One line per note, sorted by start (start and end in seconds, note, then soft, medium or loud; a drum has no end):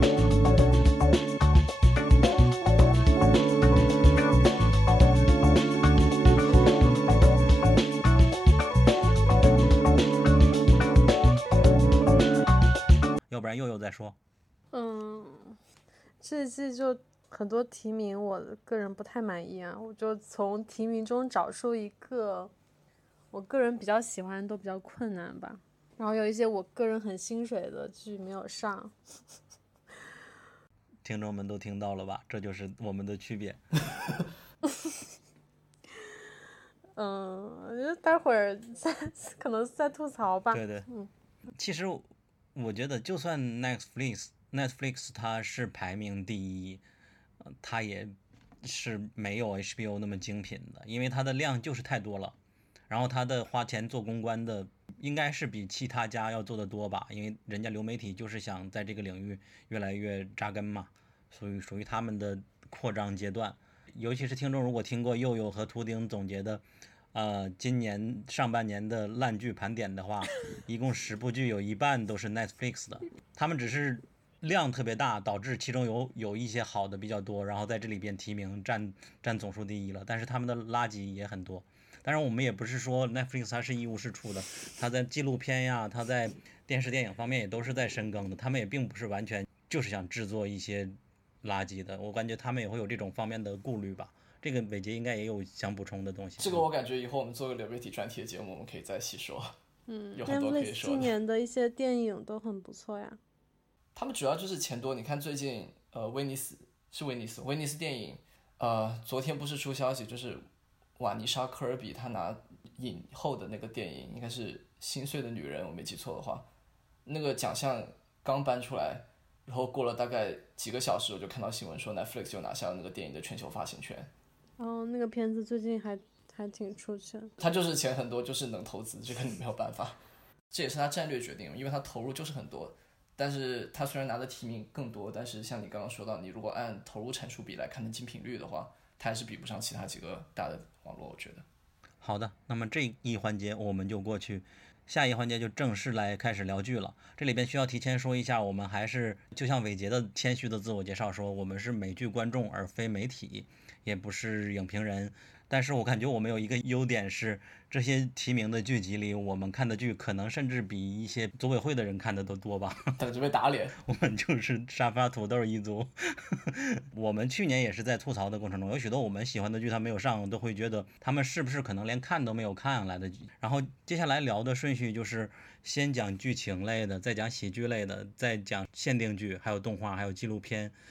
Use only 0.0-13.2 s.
0.00 0.54 D3 medium
0.00 0.54 A3 soft
0.00 0.24 A3 medium
0.00 0.54 C#4 medium
0.00 0.24 D4 medium
0.00 0.25 F#4 medium
0.00 0.82 A4 medium
0.00 13.19 C#5 medium
0.00 0.25 C#5 medium
0.00 13.19 A5 medium
0.00 13.19 C#6 medium
0.00 snare loud
0.00 closed hi-hat medium
0.00 shaker medium
0.17 0.28 A1 medium
0.17 snare soft
0.17 shaker soft
0.30 0.42 G#1 medium
0.30 muted clean electric guitar stroke soft
0.30 closed hi-hat medium
0.30 shaker medium
0.45 0.56 A1 medium
0.45 0.57 A3 medium
0.45 0.58 D4 medium
0.45 0.58 F#4 medium
0.45 0.58 C#5 medium
0.45 closed hi-hat medium
0.45 shaker medium
0.58 0.80 B1 loud
0.58 1.37 D3 medium
0.58 0.80 A3 medium
0.58 1.37 A3 medium
0.58 1.37 C#4 medium
0.58 0.73 D4 medium
0.58 0.73 F#4 medium
0.58 0.72 C#5 medium
0.58 kick loud
0.58 closed hi-hat medium
0.58 shaker medium
0.72 muted clean electric guitar stroke soft
0.72 snare soft
0.72 shaker soft
0.85 muted clean electric guitar stroke soft
0.85 kick loud
0.85 closed hi-hat medium
0.85 shaker medium
1.00 1.11 D2 medium
1.00 1.13 A3 medium
1.00 1.13 D4 medium
1.00 1.13 F#4 medium
1.00 1.13 C#5 medium
1.00 shaker medium
1.13 muted clean electric guitar stroke soft
1.13 snare loud
1.13 closed hi-hat medium
1.13 shaker medium
1.28 shaker medium
1.41 1.63 D2 medium
1.41 1.58 A3 medium
1.41 1.55 D4 medium
1.41 1.55 F#4 medium
1.41 1.54 C#5 medium
1.41 closed hi-hat medium
1.41 shaker medium
1.55 muted clean electric guitar stroke soft
1.55 kick medium
1.55 snare soft
1.55 shaker soft
1.68 muted clean electric guitar stroke soft
1.68 closed hi-hat loud
1.68 shaker medium
1.83 1.93 B1 medium
1.83 kick medium
1.83 snare soft
1.83 shaker medium
1.96 2.21 D3 soft
1.96 2.14 A3 medium
1.96 2.21 A3 soft
1.96 2.22 C#4 soft
1.96 2.10 D4 medium
1.96 2.10 F#4 medium
1.96 2.10 D5 medium
1.96 closed hi-hat medium
1.96 shaker medium
2.10 2.21 B1 loud
2.10 muted clean electric guitar stroke soft
2.10 kick loud
2.10 shaker medium
2.23 2.45 A3 medium
2.23 2.45 D4 medium
2.23 2.46 F#4 medium
2.23 2.63 F#4 loud
2.23 2.46 C#5 medium
2.23 snare loud
2.23 closed hi-hat medium
2.23 shaker medium
2.38 2.49 B2 loud
2.38 kick medium
2.38 snare soft
2.38 shaker medium
2.51 muted clean electric guitar stroke soft
2.51 closed hi-hat medium
2.51 shaker medium
2.62 2.70 F4 medium
2.66 2.79 A1 loud
2.66 2.77 A3 soft
2.66 2.78 D4 medium
2.66 2.78 F#4 medium
2.66 2.78 C#5 medium
2.66 closed hi-hat medium
2.66 shaker soft
2.78 3.01 B1 loud
2.78 3.01 A3 loud
2.78 2.93 D4 medium
2.78 3.18 E4 medium
2.78 2.93 F#4 loud
2.78 2.92 C#5 medium
2.78 kick loud
2.78 closed hi-hat medium
2.78 shaker medium
2.93 muted clean electric guitar stroke soft
2.93 snare soft
2.93 shaker medium
3.06 4.44 D3 medium
3.06 4.44 A3 medium
3.06 4.44 C#4 medium
3.06 muted clean electric guitar stroke soft
3.06 kick loud
3.06 closed hi-hat medium
3.06 shaker medium
3.17 3.35 F#4 loud
3.21 3.32 A1 medium
3.21 3.33 A3 medium
3.21 3.34 D4 medium
3.21 3.34 F#4 medium
3.21 3.34 C#5 medium
3.21 shaker medium
3.34 3.54 B4 loud
3.34 muted clean electric guitar stroke soft
3.34 snare loud
3.34 closed hi-hat medium
3.34 shaker medium
3.48 shaker medium
3.54 3.72 A4 loud
3.62 3.84 B1 loud
3.62 3.80 A3 medium
3.62 3.76 D4 medium
3.62 3.76 F#4 medium
3.62 3.76 C#5 medium
3.62 closed hi-hat medium
3.62 shaker medium
3.72 5.06 B4 loud
3.76 muted clean electric guitar stroke soft
3.76 kick loud
3.76 snare soft
3.76 shaker medium
3.89 muted clean electric guitar stroke soft
3.89 closed hi-hat medium
3.89 shaker medium
4.04 4.14 D2 medium
4.04 kick medium
4.04 snare soft
4.04 shaker medium
4.17 4.35 A3 medium
4.17 4.31 D4 medium
4.17 4.31 F#4 medium
4.17 4.32 D5 medium
4.17 closed hi-hat medium
4.17 shaker medium
4.32 4.43 B1 medium
4.32 shaker medium
4.45 4.70 D3 soft
4.45 4.67 A3 loud
4.45 4.70 A3 soft
4.45 4.70 C#4 medium
4.45 4.67 D4 medium
4.45 4.67 F#4 medium
4.45 4.67 C#5 loud
4.45 snare loud
4.45 closed hi-hat medium
4.45 shaker medium
4.59 4.70 A1 loud
4.59 snare soft
4.59 shaker medium
4.73 4.84 G#1 medium
4.73 muted clean electric guitar stroke soft
4.73 closed hi-hat medium
4.73 shaker medium
4.87 4.98 A1 medium
4.87 4.99 A3 soft
4.87 5.00 D4 medium
4.87 5.00 F#4 medium
4.87 5.00 C#5 medium
4.87 closed hi-hat medium
4.87 shaker medium
5.00 5.22 B1 loud
5.00 7.18 D3 medium
5.00 5.22 A3 medium
5.00 7.18 A3 medium
5.00 7.18 C#4 medium
5.00 5.14 D4 medium
5.00 5.14 F#4 medium
5.00 5.13 C#5 loud
5.00 kick loud
5.00 closed hi-hat medium
5.00 shaker medium
5.15 muted clean electric guitar stroke medium
5.15 closed hi-hat soft
5.15 shaker medium
5.28 5.76 F4 loud
5.28 muted clean electric guitar stroke soft
5.28 kick loud
5.28 closed hi-hat medium
5.28 shaker medium
5.43 5.53 D2 medium
5.43 5.54 A3 soft
5.43 5.55 D4 medium
5.43 5.55 F#4 soft
5.43 5.55 C#5 medium
5.43 shaker medium
5.56 muted clean electric guitar stroke soft
5.56 snare loud
5.56 closed hi-hat medium
5.56 shaker medium
5.71 6.09 F#4 medium
5.71 shaker medium
5.83 6.05 D2 medium
5.83 6.01 A3 medium
5.83 5.98 D4 medium
5.83 5.98 F#4 medium
5.83 5.97 C#5 medium
5.83 closed hi-hat loud
5.83 shaker medium
5.98 muted clean electric guitar stroke medium
5.98 kick medium
5.98 snare soft
5.98 shaker medium
6.11 6.28 F#4 medium
6.11 muted clean electric guitar stroke soft
6.11 closed hi-hat loud
6.11 shaker medium
6.25 6.36 B1 medium
6.25 6.34 F#4 loud
6.25 kick medium
6.25 snare soft
6.25 shaker medium
6.30 6.49 A4 medium
6.37 6.56 A3 medium
6.37 6.53 D4 medium
6.37 6.52 F#4 medium
6.37 6.53 D5 medium
6.37 open hi-hat medium
6.37 shaker medium
6.48 6.67 B4 medium
6.53 6.64 B1 medium
6.53 6.88 F#4 loud
6.53 muted clean electric guitar stroke soft
6.53 kick loud
6.53 shaker medium
6.66 6.88 A3 medium
6.66 6.88 D4 medium
6.66 6.88 F#4 medium
6.66 6.86 A4 loud
6.66 6.89 C#5 loud
6.66 snare loud
6.66 closed hi-hat medium
6.66 shaker medium
6.81 6.91 B2 medium
6.81 kick loud
6.81 snare soft
6.81 shaker medium
6.85 7.64 B4 loud
6.94 muted clean electric guitar stroke soft
6.94 closed hi-hat medium
6.94 shaker medium
7.08 7.22 A1 loud
7.08 7.20 A3 medium
7.08 7.21 D4 medium
7.08 7.21 F#4 medium
7.08 7.21 C#5 medium
7.08 closed hi-hat medium
7.08 shaker medium
7.21 7.43 B1 loud
7.21 8.01 D3 medium
7.21 7.44 A3 medium
7.21 8.01 A3 soft
7.21 8.01 C#4 medium
7.21 7.36 D4 medium
7.21 7.35 F#4 medium
7.21 7.35 C#5 medium
7.21 kick loud
7.21 closed hi-hat medium
7.21 shaker medium
7.36 muted clean electric guitar stroke soft
7.36 shaker medium
7.49 muted clean electric guitar stroke soft
7.49 kick loud
7.49 closed hi-hat medium
7.49 shaker medium
7.63 7.75 A1 medium
7.63 7.76 A3 soft
7.63 7.76 D4 medium
7.63 7.76 F#4 medium
7.63 7.76 C#5 medium
7.63 shaker medium
7.77 muted clean electric guitar stroke soft
7.77 snare loud
7.77 closed hi-hat medium
7.77 shaker medium
7.92 shaker medium
8.04 8.26 B1 medium
8.04 8.22 A3 medium
8.04 8.18 D4 medium
8.04 8.34 E4 medium
8.04 8.18 F#4 medium
8.04 8.17 C#5 medium
8.04 closed hi-hat medium
8.04 shaker medium
8.18 muted clean electric guitar stroke medium
8.18 kick loud
8.18 snare soft
8.18 shaker medium
8.32 8.50 F#4 medium
8.32 muted clean electric guitar stroke soft
8.32 closed hi-hat medium
8.32 shaker medium
8.47 8.57 D2 medium
8.47 kick medium
8.47 snare soft
8.47 shaker medium
8.52 8.69 A4 medium
8.59 8.77 A3 medium
8.59 8.73 D4 medium
8.59 8.73 F#4 medium
8.59 8.73 D5 medium
8.59 closed hi-hat medium
8.59 shaker medium
8.70 8.89 B4 medium
8.70 muted clean electric guitar stroke soft
8.75 8.85 B1 loud
8.75 shaker medium
8.87 9.09 A3 medium
8.87 9.10 D4 medium
8.87 9.10 F#4 medium
8.87 9.08 F#4 medium
8.87 9.10 C#5 medium
8.87 snare loud
8.87 closed hi-hat medium
8.87 shaker medium
9.02 9.13 A1 medium
9.02 snare soft
9.02 shaker medium
9.08 9.24 A4 loud
9.15 9.28 G#1 medium
9.15 muted clean electric guitar stroke soft
9.15 closed hi-hat medium
9.15 shaker medium
9.26 9.42 D4 medium
9.26 9.43 F#4 medium
9.26 9.45 B4 medium
9.26 9.43 C#5 medium
9.26 closed hi-hat medium
9.26 shaker medium
9.30 9.41 A1 loud
9.30 9.42 A3 soft
9.43 9.65 B1 loud
9.43 10.80 D3 medium
9.43 9.65 A3 medium
9.43 10.80 A3 medium
9.43 10.81 C#4 medium
9.43 9.57 D4 medium
9.43 9.57 F#4 loud
9.43 9.63 A4 medium
9.43 9.56 C#5 loud
9.43 kick loud
9.43 closed hi-hat medium
9.43 shaker medium
9.57 muted clean electric guitar stroke medium
9.57 snare soft
9.57 shaker medium
9.63 9.81 B4 medium
9.70 muted clean electric guitar stroke soft
9.70 kick loud
9.70 closed hi-hat medium
9.70 shaker medium
9.81 10.00 A4 loud
9.81 9.97 C#5 medium
9.85 9.96 D2 medium
9.85 9.96 A3 medium
9.85 9.96 D4 medium
9.85 9.97 F#4 medium
9.85 shaker medium
9.98 10.25 B4 loud
9.98 snare loud
9.98 closed hi-hat medium
9.98 shaker medium
10.13 shaker medium
10.25 10.48 D2 medium
10.25 10.43 A3 medium
10.25 10.39 D4 medium
10.25 10.39 F#4 medium
10.25 10.38 C#5 medium
10.25 10.53 D5 loud
10.25 closed hi-hat medium
10.25 shaker medium
10.40 muted clean electric guitar stroke soft
10.40 kick medium
10.40 snare soft
10.40 shaker medium
10.52 10.63 A4 loud
10.52 muted clean electric guitar stroke soft
10.52 closed hi-hat loud
10.52 shaker medium
10.68 10.78 B1 medium
10.68 kick medium
10.68 snare soft
10.68 shaker medium
10.72 10.90 B4 medium
10.80 11.06 D3 medium
10.80 10.98 A3 medium
10.80 11.06 A3 soft
10.80 11.07 C#4 soft
10.80 10.95 D4 medium
10.80 10.95 F#4 medium
10.80 10.95 D5 medium
10.80 closed hi-hat medium
10.80 shaker medium
10.91 11.10 B4 medium
10.96 11.06 B1 medium
10.96 muted clean electric guitar stroke soft
10.96 kick loud
10.96 shaker medium
11.08 11.31 A3 medium
11.08 11.31 D4 loud
11.08 11.31 F#4 medium
11.08 11.28 A4 medium
11.08 11.31 C#5 loud
11.08 snare loud
11.08 closed hi-hat medium
11.08 shaker medium
11.23 11.34 B2 loud
11.23 kick medium
11.23 snare soft
11.23 shaker medium
11.28 11.45 D5 loud
11.36 muted clean electric guitar stroke soft
11.36 closed hi-hat medium
11.36 shaker medium
11.46 11.63 B4 medium
11.51 11.62 A1 loud
11.51 11.62 A3 medium
11.51 11.63 D4 medium
11.51 11.63 F#4 medium
11.51 11.63 C#5 medium
11.51 closed hi-hat medium
11.51 shaker medium
11.63 11.86 B1 loud
11.63 12.43 D3 medium
11.63 11.86 A3 medium
11.63 12.44 A3 medium
11.63 12.44 C#4 medium
11.63 11.78 D4 medium
11.63 11.78 F#4 loud
11.63 11.73 A4 medium
11.63 11.78 C#5 medium
11.63 kick loud
11.63 closed hi-hat medium
11.63 shaker medium
11.79 muted clean electric guitar stroke soft
11.79 closed hi-hat soft
11.79 shaker medium
11.83 12.02 B4 loud
11.91 muted clean electric guitar stroke soft
11.91 kick loud
11.91 closed hi-hat medium
11.91 shaker medium
12.02 12.21 D5 loud
12.07 12.17 A1 medium
12.07 12.18 A3 soft
12.07 12.19 D4 medium
12.07 12.19 F#4 medium
12.07 12.19 C#5 medium
12.07 shaker medium
12.20 12.37 F#5 loud
12.20 snare loud
12.20 closed hi-hat medium
12.20 shaker medium
12.34 shaker medium
12.39 12.90 F#5 loud
12.47 12.69 B1 loud
12.47 12.65 A3 medium
12.47 12.62 D4 medium
12.47 12.61 F#4 medium
12.47 12.61 C#5 medium
12.47 closed hi-hat medium
12.47 shaker medium
12.62 muted clean electric guitar stroke soft
12.62 kick loud
12.62 snare soft
12.62 shaker soft
12.75 muted clean electric guitar stroke soft
12.75 closed hi-hat loud
12.75 shaker medium
12.89 13.00 D2 medium
12.89 kick medium
12.89 snare soft
12.89 shaker medium
13.02 13.19 D3 soft
13.02 13.19 A3 medium
13.02 13.19 A3 soft
13.02 13.19 C#4 medium
13.02 13.17 D4 medium
13.02 13.17 F#4 medium
13.02 13.17 D5 medium
13.02 closed hi-hat medium
13.02 shaker medium